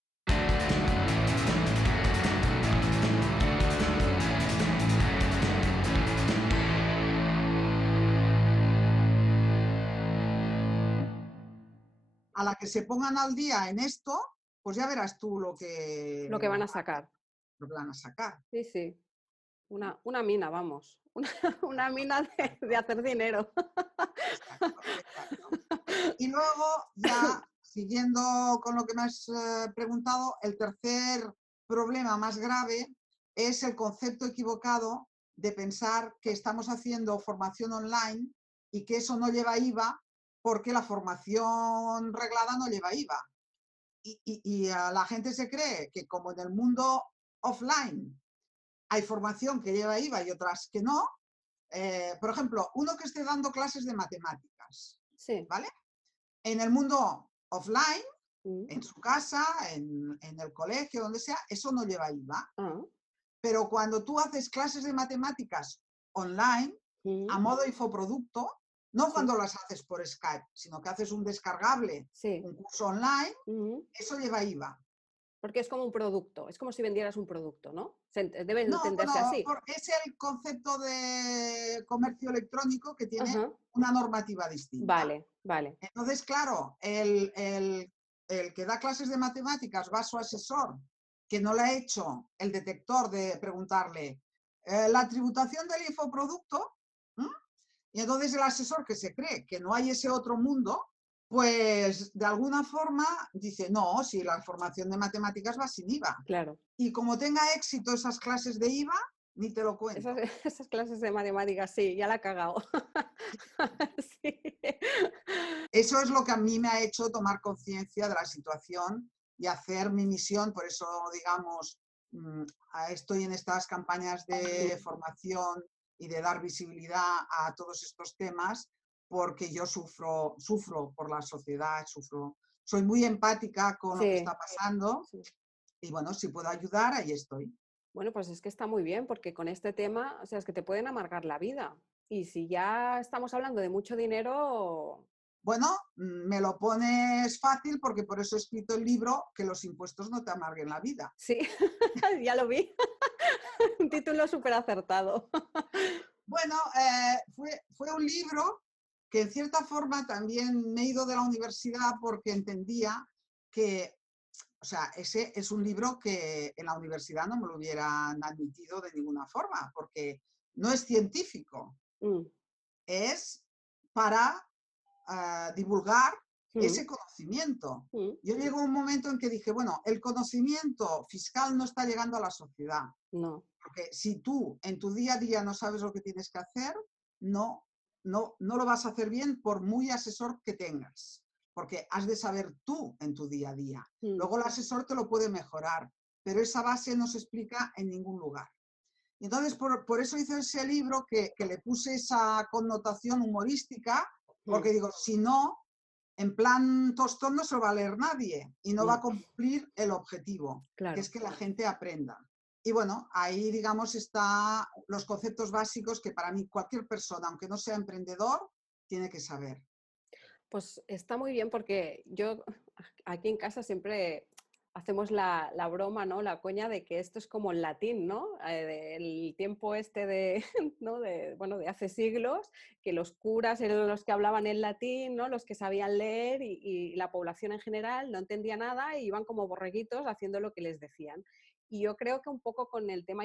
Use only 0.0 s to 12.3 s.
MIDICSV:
0, 0, Header, 1, 5, 480
1, 0, Start_track
1, 0, Key_signature, 3, "major"
1, 0, Tempo, 390879
1, 355, Time_signature, 4, 2, 24, 8
1, 5154, Tempo, 410678
1, 7074, Tempo, 443131
1, 8034, Tempo, 459418
1, 13885, End_track
2, 0, Start_track
2, 0, Title_t, "Overdriven electric guitar"
2, 0, Program_c, 0, 29
2, 335, Note_on_c, 0, 54, 75
2, 1285, Note_off_c, 0, 54, 0
2, 7816, Note_on_c, 0, 69, 89
2, 12517, Note_off_c, 0, 69, 0
2, 13885, End_track
3, 0, Start_track
3, 0, Title_t, "Distorted electric guitar"
3, 0, Program_c, 1, 30
3, 355, Note_on_c, 1, 50, 75
3, 364, Note_on_c, 1, 57, 85
3, 374, Note_on_c, 1, 62, 81
3, 379, Note_on_c, 1, 66, 80
3, 1302, Note_off_c, 1, 50, 0
3, 1305, Note_on_c, 1, 45, 70
3, 1311, Note_off_c, 1, 62, 0
3, 1313, Note_on_c, 1, 52, 83
3, 1314, Note_off_c, 1, 57, 0
3, 1319, Note_on_c, 1, 57, 69
3, 1326, Note_off_c, 1, 66, 0
3, 1331, Note_on_c, 1, 64, 87
3, 1333, Note_on_c, 1, 61, 83
3, 2257, Note_off_c, 1, 45, 0
3, 2258, Note_off_c, 1, 52, 0
3, 2263, Note_on_c, 1, 54, 74
3, 2270, Note_off_c, 1, 64, 0
3, 2271, Note_off_c, 1, 61, 0
3, 2274, Note_off_c, 1, 57, 0
3, 2279, Note_on_c, 1, 57, 68
3, 2292, Note_on_c, 1, 66, 81
3, 2293, Note_on_c, 1, 61, 85
3, 3218, Note_on_c, 1, 45, 79
3, 3224, Note_off_c, 1, 61, 0
3, 3225, Note_off_c, 1, 57, 0
3, 3227, Note_off_c, 1, 54, 0
3, 3230, Note_on_c, 1, 57, 85
3, 3232, Note_on_c, 1, 52, 81
3, 3238, Note_on_c, 1, 61, 87
3, 3241, Note_off_c, 1, 66, 0
3, 3246, Note_on_c, 1, 64, 78
3, 4160, Note_off_c, 1, 52, 0
3, 4165, Note_on_c, 1, 50, 75
3, 4170, Note_off_c, 1, 45, 0
3, 4180, Note_off_c, 1, 61, 0
3, 4183, Note_off_c, 1, 57, 0
3, 4184, Note_off_c, 1, 64, 0
3, 4186, Note_on_c, 1, 62, 80
3, 4188, Note_on_c, 1, 57, 77
3, 4201, Note_on_c, 1, 66, 86
3, 5127, Note_off_c, 1, 50, 0
3, 5129, Note_on_c, 1, 45, 69
3, 5134, Note_off_c, 1, 57, 0
3, 5136, Note_on_c, 1, 52, 80
3, 5138, Note_off_c, 1, 62, 0
3, 5139, Note_on_c, 1, 57, 77
3, 5148, Note_off_c, 1, 66, 0
3, 5148, Note_on_c, 1, 61, 83
3, 5153, Note_on_c, 1, 64, 78
3, 6060, Note_off_c, 1, 52, 0
3, 6064, Note_on_c, 1, 54, 70
3, 6069, Note_off_c, 1, 45, 0
3, 6080, Note_off_c, 1, 64, 0
3, 6081, Note_off_c, 1, 57, 0
3, 6085, Note_on_c, 1, 57, 84
3, 6087, Note_off_c, 1, 61, 0
3, 6092, Note_on_c, 1, 61, 85
3, 6095, Note_on_c, 1, 66, 81
3, 7044, Note_off_c, 1, 54, 0
3, 7055, Note_off_c, 1, 57, 0
3, 7058, Note_off_c, 1, 61, 0
3, 7060, Note_off_c, 1, 66, 0
3, 7078, Note_on_c, 1, 45, 69
3, 7083, Note_on_c, 1, 52, 77
3, 7087, Note_on_c, 1, 57, 84
3, 7090, Note_on_c, 1, 61, 79
3, 7103, Note_on_c, 1, 64, 80
3, 7762, Note_off_c, 1, 45, 0
3, 7775, Note_on_c, 1, 45, 79
3, 7777, Note_off_c, 1, 52, 0
3, 7789, Note_off_c, 1, 57, 0
3, 7790, Note_on_c, 1, 52, 72
3, 7797, Note_off_c, 1, 61, 0
3, 7802, Note_on_c, 1, 57, 82
3, 7803, Note_off_c, 1, 64, 0
3, 7809, Note_on_c, 1, 61, 90
3, 7824, Note_on_c, 1, 64, 92
3, 12478, Note_off_c, 1, 45, 0
3, 12492, Note_off_c, 1, 52, 0
3, 12504, Note_off_c, 1, 57, 0
3, 12511, Note_off_c, 1, 61, 0
3, 12525, Note_off_c, 1, 64, 0
3, 13885, End_track
4, 0, Start_track
4, 0, Title_t, "Fingered electric bass"
4, 0, Program_c, 2, 33
4, 360, Note_on_c, 2, 38, 72
4, 571, Note_off_c, 2, 38, 0
4, 602, Note_on_c, 2, 38, 76
4, 812, Note_off_c, 2, 38, 0
4, 850, Note_on_c, 2, 38, 82
4, 1057, Note_off_c, 2, 38, 0
4, 1082, Note_on_c, 2, 42, 66
4, 1292, Note_off_c, 2, 42, 0
4, 1330, Note_on_c, 2, 33, 83
4, 1537, Note_off_c, 2, 33, 0
4, 1578, Note_on_c, 2, 28, 74
4, 1781, Note_off_c, 2, 28, 0
4, 1815, Note_on_c, 2, 33, 68
4, 2019, Note_off_c, 2, 33, 0
4, 2032, Note_on_c, 2, 33, 77
4, 2282, Note_off_c, 2, 33, 0
4, 2282, Note_on_c, 2, 30, 74
4, 2492, Note_off_c, 2, 30, 0
4, 2521, Note_on_c, 2, 30, 77
4, 2731, Note_off_c, 2, 30, 0
4, 2753, Note_on_c, 2, 30, 81
4, 2967, Note_off_c, 2, 30, 0
4, 2991, Note_on_c, 2, 35, 70
4, 3205, Note_off_c, 2, 35, 0
4, 3222, Note_on_c, 2, 33, 87
4, 3440, Note_off_c, 2, 33, 0
4, 3465, Note_on_c, 2, 33, 74
4, 3681, Note_off_c, 2, 33, 0
4, 3710, Note_on_c, 2, 45, 74
4, 3924, Note_off_c, 2, 45, 0
4, 3946, Note_on_c, 2, 37, 72
4, 4161, Note_off_c, 2, 37, 0
4, 4183, Note_on_c, 2, 38, 85
4, 4399, Note_off_c, 2, 38, 0
4, 4431, Note_on_c, 2, 38, 79
4, 4644, Note_off_c, 2, 38, 0
4, 4656, Note_on_c, 2, 38, 85
4, 4877, Note_off_c, 2, 38, 0
4, 4919, Note_on_c, 2, 42, 80
4, 5131, Note_off_c, 2, 42, 0
4, 5136, Note_on_c, 2, 33, 83
4, 5351, Note_off_c, 2, 33, 0
4, 5375, Note_on_c, 2, 28, 72
4, 5588, Note_off_c, 2, 28, 0
4, 5614, Note_on_c, 2, 33, 69
4, 5826, Note_off_c, 2, 33, 0
4, 5852, Note_on_c, 2, 33, 73
4, 6065, Note_off_c, 2, 33, 0
4, 6097, Note_on_c, 2, 30, 75
4, 6309, Note_off_c, 2, 30, 0
4, 6333, Note_on_c, 2, 30, 84
4, 6550, Note_off_c, 2, 30, 0
4, 6582, Note_on_c, 2, 30, 80
4, 6799, Note_off_c, 2, 30, 0
4, 6830, Note_on_c, 2, 30, 72
4, 7049, Note_off_c, 2, 30, 0
4, 7083, Note_on_c, 2, 33, 74
4, 7287, Note_off_c, 2, 33, 0
4, 7312, Note_on_c, 2, 33, 68
4, 7521, Note_off_c, 2, 33, 0
4, 7544, Note_on_c, 2, 45, 78
4, 7760, Note_off_c, 2, 45, 0
4, 7799, Note_on_c, 2, 33, 77
4, 12459, Note_off_c, 2, 33, 0
4, 13885, End_track
5, 0, Start_track
5, 0, Title_t, "Drums"
5, 359, Note_on_c, 9, 36, 93
5, 359, Note_on_c, 9, 42, 59
5, 481, Note_off_c, 9, 36, 0
5, 481, Note_off_c, 9, 42, 0
5, 601, Note_on_c, 9, 36, 75
5, 604, Note_on_c, 9, 42, 51
5, 724, Note_off_c, 9, 36, 0
5, 727, Note_off_c, 9, 42, 0
5, 732, Note_on_c, 9, 42, 47
5, 849, Note_off_c, 9, 42, 0
5, 849, Note_on_c, 9, 42, 50
5, 863, Note_on_c, 9, 38, 87
5, 972, Note_off_c, 9, 42, 0
5, 986, Note_off_c, 9, 38, 0
5, 1078, Note_on_c, 9, 36, 71
5, 1082, Note_on_c, 9, 42, 57
5, 1201, Note_off_c, 9, 36, 0
5, 1205, Note_off_c, 9, 42, 0
5, 1327, Note_on_c, 9, 42, 54
5, 1450, Note_off_c, 9, 42, 0
5, 1563, Note_on_c, 9, 42, 51
5, 1685, Note_off_c, 9, 42, 0
5, 1685, Note_on_c, 9, 42, 54
5, 1801, Note_off_c, 9, 42, 0
5, 1801, Note_on_c, 9, 42, 59
5, 1815, Note_on_c, 9, 38, 88
5, 1924, Note_off_c, 9, 42, 0
5, 1938, Note_off_c, 9, 38, 0
5, 2044, Note_on_c, 9, 42, 52
5, 2157, Note_off_c, 9, 42, 0
5, 2157, Note_on_c, 9, 42, 58
5, 2276, Note_off_c, 9, 42, 0
5, 2276, Note_on_c, 9, 42, 54
5, 2279, Note_on_c, 9, 36, 94
5, 2399, Note_off_c, 9, 42, 0
5, 2402, Note_off_c, 9, 36, 0
5, 2507, Note_on_c, 9, 42, 53
5, 2515, Note_on_c, 9, 36, 74
5, 2629, Note_off_c, 9, 42, 0
5, 2629, Note_on_c, 9, 42, 52
5, 2638, Note_off_c, 9, 36, 0
5, 2746, Note_off_c, 9, 42, 0
5, 2746, Note_on_c, 9, 42, 56
5, 2759, Note_on_c, 9, 38, 96
5, 2868, Note_off_c, 9, 42, 0
5, 2882, Note_off_c, 9, 38, 0
5, 2984, Note_on_c, 9, 42, 53
5, 2992, Note_on_c, 9, 36, 72
5, 3107, Note_off_c, 9, 42, 0
5, 3114, Note_off_c, 9, 36, 0
5, 3228, Note_on_c, 9, 42, 47
5, 3349, Note_on_c, 9, 36, 69
5, 3351, Note_off_c, 9, 42, 0
5, 3465, Note_on_c, 9, 42, 45
5, 3472, Note_off_c, 9, 36, 0
5, 3588, Note_off_c, 9, 42, 0
5, 3588, Note_on_c, 9, 42, 52
5, 3710, Note_off_c, 9, 42, 0
5, 3710, Note_on_c, 9, 42, 52
5, 3723, Note_on_c, 9, 38, 101
5, 3832, Note_off_c, 9, 42, 0
5, 3846, Note_off_c, 9, 38, 0
5, 3954, Note_on_c, 9, 42, 52
5, 4077, Note_off_c, 9, 42, 0
5, 4178, Note_on_c, 9, 42, 52
5, 4185, Note_on_c, 9, 36, 100
5, 4301, Note_off_c, 9, 42, 0
5, 4308, Note_off_c, 9, 36, 0
5, 4423, Note_on_c, 9, 42, 54
5, 4426, Note_on_c, 9, 36, 75
5, 4546, Note_off_c, 9, 42, 0
5, 4546, Note_on_c, 9, 42, 54
5, 4549, Note_off_c, 9, 36, 0
5, 4661, Note_off_c, 9, 42, 0
5, 4661, Note_on_c, 9, 42, 51
5, 4675, Note_on_c, 9, 38, 87
5, 4784, Note_off_c, 9, 42, 0
5, 4797, Note_off_c, 9, 38, 0
5, 4910, Note_on_c, 9, 36, 71
5, 4916, Note_on_c, 9, 42, 57
5, 5033, Note_off_c, 9, 36, 0
5, 5039, Note_off_c, 9, 42, 0
5, 5160, Note_on_c, 9, 42, 56
5, 5277, Note_off_c, 9, 42, 0
5, 5391, Note_on_c, 9, 42, 52
5, 5496, Note_off_c, 9, 42, 0
5, 5496, Note_on_c, 9, 42, 61
5, 5613, Note_off_c, 9, 42, 0
5, 5616, Note_on_c, 9, 42, 61
5, 5629, Note_on_c, 9, 38, 97
5, 5733, Note_off_c, 9, 42, 0
5, 5746, Note_off_c, 9, 38, 0
5, 5853, Note_on_c, 9, 42, 59
5, 5967, Note_off_c, 9, 42, 0
5, 5967, Note_on_c, 9, 42, 53
5, 6084, Note_off_c, 9, 42, 0
5, 6096, Note_on_c, 9, 42, 57
5, 6097, Note_on_c, 9, 36, 97
5, 6212, Note_off_c, 9, 42, 0
5, 6214, Note_off_c, 9, 36, 0
5, 6332, Note_on_c, 9, 42, 61
5, 6338, Note_on_c, 9, 36, 80
5, 6449, Note_off_c, 9, 42, 0
5, 6455, Note_off_c, 9, 36, 0
5, 6459, Note_on_c, 9, 42, 52
5, 6576, Note_off_c, 9, 42, 0
5, 6581, Note_on_c, 9, 42, 57
5, 6594, Note_on_c, 9, 38, 91
5, 6698, Note_off_c, 9, 42, 0
5, 6711, Note_off_c, 9, 38, 0
5, 6829, Note_on_c, 9, 42, 59
5, 6831, Note_on_c, 9, 36, 72
5, 6946, Note_off_c, 9, 42, 0
5, 6948, Note_off_c, 9, 36, 0
5, 7074, Note_on_c, 9, 42, 48
5, 7182, Note_off_c, 9, 42, 0
5, 7199, Note_on_c, 9, 36, 76
5, 7307, Note_off_c, 9, 36, 0
5, 7320, Note_on_c, 9, 42, 45
5, 7428, Note_off_c, 9, 42, 0
5, 7434, Note_on_c, 9, 42, 49
5, 7542, Note_off_c, 9, 42, 0
5, 7549, Note_on_c, 9, 42, 54
5, 7560, Note_on_c, 9, 38, 94
5, 7657, Note_off_c, 9, 42, 0
5, 7669, Note_off_c, 9, 38, 0
5, 7794, Note_on_c, 9, 49, 82
5, 7797, Note_on_c, 9, 36, 96
5, 7902, Note_off_c, 9, 49, 0
5, 7905, Note_off_c, 9, 36, 0
5, 13885, End_track
0, 0, End_of_file